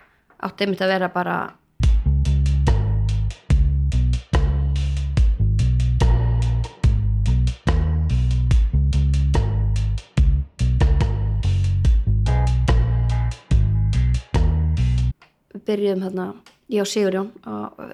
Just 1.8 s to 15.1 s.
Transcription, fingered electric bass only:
\new Staff \with { instrumentName = "Fingered electric bass" } { \clef bass \time 4/4 \key gis \minor \tempo 4 = 72 r16 cis,16 cis,8 gis,,8. r16 cis,8 b,,16 r16 cis,4 | r16 gis,,16 b,,8 ais,,8. r16 gis,,8 b,,16 r16 dis,8 b,,8 | r16 cis,16 cis,8 gis,,8. r16 cis,16 r16 b,,16 cis,16 gis,,8 fis,,8 | r16 gis,,16 b,,8 ais,,8. r16 gis,,8 b,,16 r16 dis,8 b,,8 | }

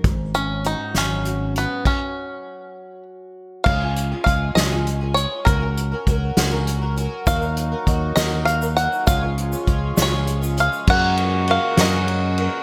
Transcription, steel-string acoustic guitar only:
\new Staff \with { instrumentName = "Steel-string acoustic guitar" } { \time 6/8 \key cis \mixolydian \tempo 4. = 66 << { r8 cis'8 fis'8 cis'8 fis'8 fis'8~ | fis'2. | r2. | r2. |
r2. | r2. | r2. | } \\ { <gis, fis>4. fis4.~ | fis2. | r2. | r2. |
r2. | r2. | r2. | } >> }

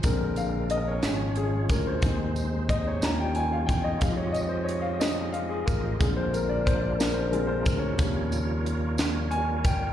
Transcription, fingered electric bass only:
\new Staff \with { instrumentName = "Fingered electric bass" } { \clef bass \time 6/8 \key bes \dorian \tempo 4. = 60 bes,,4. aes,,4 d,8 | ees,4. ees,4 fes,8 | f,2~ f,8 a,,8 | bes,,2~ bes,,8 d,8 |
ees,2~ ees,8 g,,8 | }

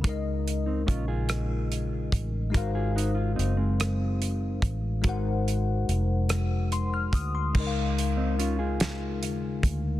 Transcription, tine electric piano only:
\new Staff \with { instrumentName = "Tine electric piano" } { \time 6/8 \key des \major \tempo 4. = 48 << { r2. | r2. | r2 c'''16 f'''16 ees'''16 c'''16~ | c'''16 r2 r8. | } \\ { <des aes ees' bes' ees''>2. | <aes ees' ges' bes' c'' f''>2. | <aes ees' ges' bes' c'' ges''>2. | <des aes ees' bes' ees'' f''>2. | } >> }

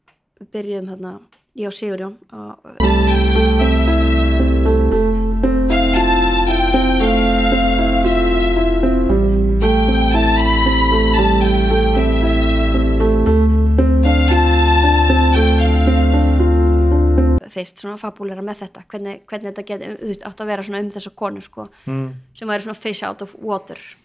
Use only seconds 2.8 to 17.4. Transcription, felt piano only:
\new Staff \with { instrumentName = "Felt piano" } { \time 4/4 \key a \minor \tempo 4 = 115 g8 r8 a8 c'8 e'8 r8 c'8 a8 | a8 r8 c'8 e'8 f'8 r8 e'8 c'8 | a8 r8 c'8 e'8 f'8 r8 e'8 c'8 | g8 r8 a8 c'8 e'8 r8 c'8 a8 |
g8 r8 a8 c'8 e'8 r8 c'8 a8 | a8 r8 c'8 d'8 f'8 r8 d'8 c'8 | a8 r8 c'8 d'8 f'8 r8 d'8 c'8 | }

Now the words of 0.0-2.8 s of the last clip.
við byrjuðum hérna ég og Sigurjón og